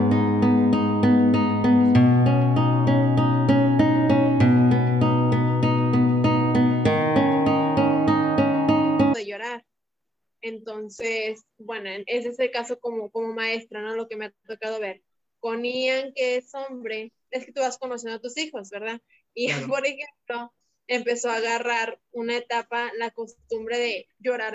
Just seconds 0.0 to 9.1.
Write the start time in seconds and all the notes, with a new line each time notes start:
Already playing: G#2 B3 B4
0.11 D#4
0.42 B3
0.73 D#4
1.03 B3
1.34 D#4
1.64 B3
1.95 B2
2.26 C#4
2.56 D#4
2.87 C#4
3.17 D#4
3.48 C#4
3.79 D#4
4.09 C#4
4.40 B2
4.71 B3
5.01 D#4
5.32 B3
5.63 D#4
5.93 B3
6.24 D#4
6.55 B3
6.85 D#3
7.16 C#4
7.46 D#4
7.77 C#4
8.08 D#4
8.38 C#4
8.68 D#4
8.99 C#4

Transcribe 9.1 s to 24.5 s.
de llorar. Entonces, bueno, ese es el caso como, como maestra, ¿no? Lo que me ha tocado ver. Con Ian, que es hombre, es que tú vas conociendo a tus hijos, ¿verdad? Y, Claro. por ejemplo, empezó a agarrar una etapa, la costumbre de llorar